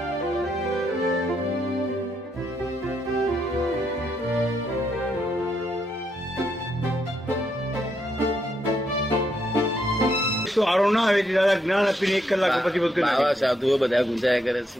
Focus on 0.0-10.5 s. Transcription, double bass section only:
0.00 0.46 D2 soft
0.46 0.90 E2 medium
0.93 1.40 F2 medium
1.40 1.86 G2 soft
1.88 1.96 G2 soft
2.36 2.44 C2 soft
2.59 2.67 C2 soft
2.83 2.91 C2 soft
3.06 3.14 C2 soft
3.29 3.37 D2 medium
3.52 3.60 D2 medium
3.74 3.82 D2 medium
3.97 4.05 D2 medium
4.20 4.65 A#1 medium
4.68 5.15 C2 soft
5.17 5.93 F2 soft
6.13 6.53 F1 medium
6.61 6.99 E1 soft
7.07 7.45 F1 soft
7.52 7.89 C2 soft
7.97 8.34 D2 medium
8.42 8.80 C#2 medium
8.88 9.25 D2 medium
9.33 9.70 A1 medium
9.78 10.15 A1 medium
10.24 10.46 A1 medium

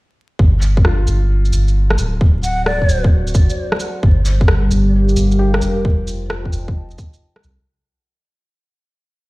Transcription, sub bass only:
0.39 1.06 G1 medium
1.07 1.52 G1 medium
1.53 1.97 G1 medium
1.98 2.88 D1 medium
2.89 3.33 D1 loud
3.35 3.49 F#1 loud
4.03 4.70 G1 medium
4.71 5.15 G1 medium
5.16 5.61 G1 medium
5.62 6.52 F1 medium
6.53 6.97 F1 loud
7.44 7.58 C2 medium

